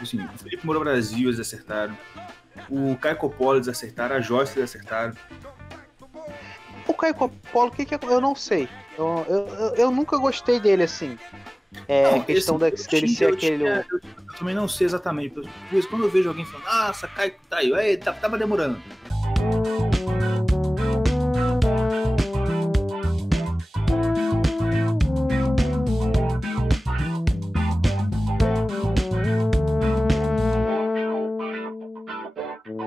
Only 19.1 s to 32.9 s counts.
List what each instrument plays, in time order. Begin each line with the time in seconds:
19.10 picked electric bass G#1
19.23 clean electric guitar B3 D4 G4 B4, closed hi-hat
19.36 picked electric bass A1, clean electric guitar A3 C4 F#4 B4, trombone A3, kick, closed hi-hat
19.52 closed hi-hat
19.64 clean electric guitar A3 C4 F#4 B4, open hi-hat
19.79 picked electric bass A1, clean electric guitar A3 C4 F#4 B4, closed hi-hat
19.92 trombone F#3, muted clean electric guitar stroke, kick, snare, closed hi-hat
20.07 picked electric bass A1, clean electric guitar A3 C4 F#4 B4, closed hi-hat
20.20 picked electric bass A2, clean electric guitar A3 C4 F#4 B4, open hi-hat
20.36 muted clean electric guitar stroke, closed hi-hat
20.48 picked electric bass D2, trombone F#3, muted clean electric guitar stroke, kick, closed hi-hat
20.64 muted clean electric guitar stroke, closed hi-hat
20.77 picked electric bass C2, trombone A3, clean electric guitar C4 E4 F#4 B4, open hi-hat
20.93 muted clean electric guitar stroke, closed hi-hat
21.06 picked electric bass D2, trombone B3, kick, snare, closed hi-hat
21.20 muted clean electric guitar stroke, closed hi-hat
21.34 picked electric bass A#1, clean electric guitar C4 E4 F#4 B4, open hi-hat
21.49 muted clean electric guitar stroke, closed hi-hat
21.62 picked electric bass B1, clean electric guitar A3 D#4 G4 B4, trombone A3, kick, closed hi-hat
21.78 closed hi-hat
21.90 clean electric guitar A3 D#4 G4 B4, open hi-hat
22.05 picked electric bass B1, clean electric guitar A3 D#4 G4 B4, closed hi-hat
22.18 trombone G3, muted clean electric guitar stroke, kick, snare, closed hi-hat
22.33 picked electric bass B1, clean electric guitar A3 D#4 G4 B4, closed hi-hat
22.46 picked electric bass E3, clean electric guitar G3 D4 E4 B4, open hi-hat
22.62 muted clean electric guitar stroke, closed hi-hat
22.74 picked electric bass G2, muted clean electric guitar stroke, kick, closed hi-hat
22.89 clean electric guitar D4 E4 B4, closed hi-hat
22.93 clean electric guitar G3
23.03 picked electric bass E2, muted clean electric guitar stroke, open hi-hat
23.18 picked electric bass G2, muted clean electric guitar stroke, closed hi-hat
23.32 picked electric bass E3, clean electric guitar G3 D4 E4 B4, kick, snare, closed hi-hat
23.46 picked electric bass E2, muted clean electric guitar stroke, closed hi-hat
23.59 muted clean electric guitar stroke, open hi-hat
23.74 picked electric bass G#1, clean electric guitar G3 D4 E4 B4, closed hi-hat
23.87 picked electric bass A1, clean electric guitar A3 C4 F#4 B4, trombone E4, kick, closed hi-hat, muted conga, low conga
24.03 closed hi-hat
24.15 clean electric guitar A3 C4 F#4 B4, open hi-hat, muted conga, high conga
24.31 picked electric bass A1, clean electric guitar A3 C4 F#4 B4, closed hi-hat
24.44 trombone E4, muted clean electric guitar stroke, kick, snare, closed hi-hat
24.58 picked electric bass A1, clean electric guitar A3 C4 F#4 B4, closed hi-hat
24.72 picked electric bass A2, clean electric guitar A3 C4 F#4 B4, open hi-hat, muted conga, low conga
24.88 muted clean electric guitar stroke, closed hi-hat
25.00 picked electric bass D2, muted clean electric guitar stroke, kick, closed hi-hat, muted conga, low conga
25.04 trombone C4
25.16 muted clean electric guitar stroke, closed hi-hat
25.29 picked electric bass C2, clean electric guitar C4 E4 F#4 B4, open hi-hat, high conga
25.45 muted clean electric guitar stroke, closed hi-hat, high conga
25.58 picked electric bass D2, trombone B3, clean electric guitar C4 E4 F#4 B4, kick, snare, closed hi-hat, muted conga
25.73 muted clean electric guitar stroke, closed hi-hat, high conga
25.86 picked electric bass A#1, trombone A3, muted clean electric guitar stroke, open hi-hat, high conga
26.00 clean electric guitar C4 E4 F#4 B4, closed hi-hat
26.13 picked electric bass B1, clean electric guitar A3 D#4 G4 B4, kick, closed hi-hat, low conga
26.30 closed hi-hat
26.42 clean electric guitar A3 D#4 G4 B4, open hi-hat, muted conga, high conga
26.57 picked electric bass B1, clean electric guitar A3 D#4 G4 B4, closed hi-hat
26.71 muted clean electric guitar stroke, kick, snare, closed hi-hat, muted conga
26.85 picked electric bass B1, clean electric guitar A3 D#4 G4 B4, closed hi-hat
26.98 picked electric bass E3, clean electric guitar B3 D4 G4 B4, open hi-hat, muted conga, low conga
27.14 muted clean electric guitar stroke, closed hi-hat
27.27 picked electric bass G2, muted clean electric guitar stroke, kick, closed hi-hat, muted conga, low conga
27.42 muted clean electric guitar stroke, closed hi-hat
27.54 picked electric bass E2, clean electric guitar B3 D4 G4 B4, open hi-hat, muted conga, high conga
27.69 muted clean electric guitar stroke, closed hi-hat, high conga
27.84 picked electric bass G2, clean electric guitar B3 D4 G4 B4, kick, snare, closed hi-hat, muted conga
27.98 muted clean electric guitar stroke, closed hi-hat, high conga
28.12 picked electric bass G#1, muted clean electric guitar stroke, open hi-hat, muted conga, high conga
28.27 clean electric guitar B3 D4 G4 B4, closed hi-hat
28.40 picked electric bass A1, trombone A3, clean electric guitar A3 C4 F#4 B4, kick, closed hi-hat, muted conga, low conga
28.56 closed hi-hat
28.69 trombone G3, clean electric guitar A3 C4 F#4 B4, open hi-hat, high conga
28.83 picked electric bass A1, clean electric guitar A3 C4 F#4 B4, closed hi-hat
28.96 trombone F#3, muted clean electric guitar stroke, kick, snare, closed hi-hat, muted conga
29.11 picked electric bass A1, clean electric guitar A3 C4 F#4 B4, closed hi-hat
29.24 picked electric bass A2, clean electric guitar A3 C4 F#4 B4, trombone A3, open hi-hat, low conga
29.40 muted clean electric guitar stroke, closed hi-hat
29.53 picked electric bass D2, muted clean electric guitar stroke, kick, closed hi-hat, low conga
29.67 muted clean electric guitar stroke, closed hi-hat
29.80 picked electric bass C2, clean electric guitar C4 E4 F#4 B4, open hi-hat, high conga
29.95 muted clean electric guitar stroke, closed hi-hat, high conga
30.09 picked electric bass D2, clean electric guitar C4 E4 F#4 B4, kick, snare, closed hi-hat, muted conga
30.24 muted clean electric guitar stroke, closed hi-hat, high conga
30.37 picked electric bass A#1, muted clean electric guitar stroke, open hi-hat, muted conga, high conga
30.52 clean electric guitar C4 E4 F#4 B4, closed hi-hat
30.66 clean electric guitar A3 D#4 G4 B4
30.95 clean electric guitar A3 D#4 G4 B4
31.11 clean electric guitar A3 D#4 G4 B4
31.23 muted clean electric guitar stroke
31.39 clean electric guitar A3 D#4 G4 B4
31.52 clean electric guitar G3 D4 E4 B4
31.66 muted clean electric guitar stroke
31.80 muted clean electric guitar stroke
31.96 muted clean electric guitar stroke
32.07 clean electric guitar G3 D4 E4 B4
32.24 muted clean electric guitar stroke
32.36 clean electric guitar A3 D4 F#4 B4
32.51 muted clean electric guitar stroke
32.65 trombone A2, muted clean electric guitar stroke
32.79 clean electric guitar A3 D4 F#4 B4